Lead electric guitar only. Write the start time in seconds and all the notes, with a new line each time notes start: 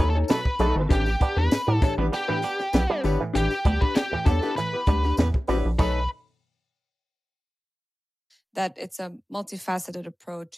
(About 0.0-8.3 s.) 0.10 A4
0.30 B4
0.92 G4
1.38 B4
1.84 A4
2.14 G4
3.35 G4
3.81 B4
3.95 G4
4.26 A4
4.56 B4
5.79 B4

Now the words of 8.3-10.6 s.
that it's a multifaceted approach.